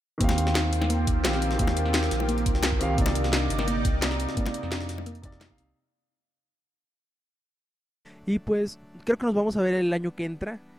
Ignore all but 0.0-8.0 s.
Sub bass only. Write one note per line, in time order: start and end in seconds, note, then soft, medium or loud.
0.21 1.18 D#2 loud
1.16 1.26 C2 loud
1.25 1.58 A#1 medium
1.59 2.10 D#2 loud
2.11 2.45 A#1 medium
2.46 2.97 C2 medium
2.98 3.49 C2 medium
3.50 3.83 G1 medium
3.85 4.27 C2 medium
4.63 5.48 F2 medium
5.58 5.74 C2 loud